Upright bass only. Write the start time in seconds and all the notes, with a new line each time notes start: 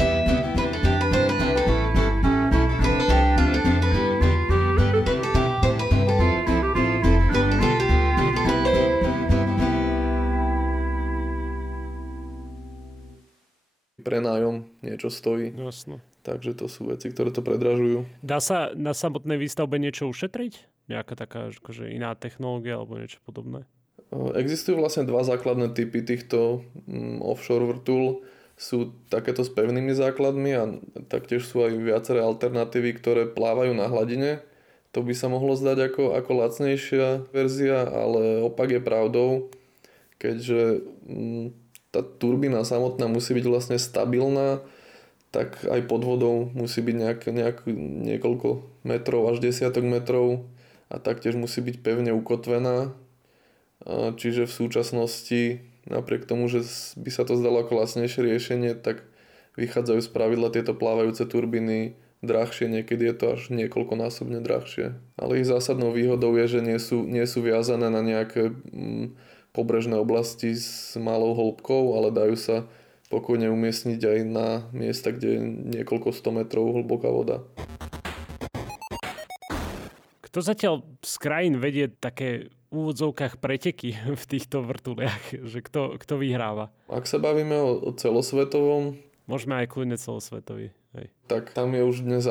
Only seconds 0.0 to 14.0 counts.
0.00 E2
0.26 D2
0.54 E2
0.83 F2
1.11 G2
1.39 C2
1.67 A1
1.95 G1
2.23 A1
2.51 B1
2.79 A1
2.96 muted upright bass stroke
3.08 C2
3.36 D2
3.64 F2
3.92 G2
4.21 E2
4.49 F2
4.78 G2
5.06 C3
5.34 B2
5.62 A2
5.91 G2
6.19 F2
6.36 muted upright bass stroke
6.47 C2
6.75 A1
7.03 F1
7.31 G1
7.61 B1
7.89 D2
8.17 B1
8.45 C2
8.73 D2
9.01 E2
9.29 G2
9.57 C2